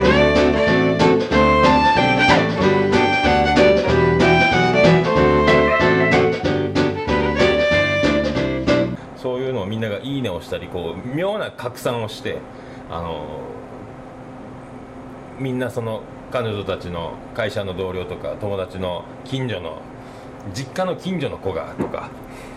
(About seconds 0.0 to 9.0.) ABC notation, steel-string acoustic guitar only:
X:1
M:4/4
L:1/8
Q:"Swing" 1/4=188
K:G
V:1 name="Steel-string acoustic guitar"
[D,A,CFA] z [D,A,CFA] z [D,A,CFA] z [D,A,CFA] z | [D,G,CDG] z [D,G,CDG] z [D,G,CDG] z [D,G,CDG] z | [D,F,B,DG] z [D,F,B,DG] z [D,F,B,DG] z [D,F,B,DG] z | [E,G,B,F] z [E,G,B,F] z [E,G,B,F] z [E,G,B,F] z |
[D,A,CFA] z [D,A,CFA] z [D,A,CFA] z [D,A,CFA] z | [D,F,B,DG] z [D,F,B,DG] z [D,F,B,DG] z [D,F,B,DG] z | [G,DEc] z [G,DEc] z [G,DEc] z [G,DEc] z |]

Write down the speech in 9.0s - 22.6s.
そういうのをみんなが「いいね」をしたりこう妙な拡散をしてあのみんなその彼女たちの会社の同僚とか友達の近所の実家の近所の子がとか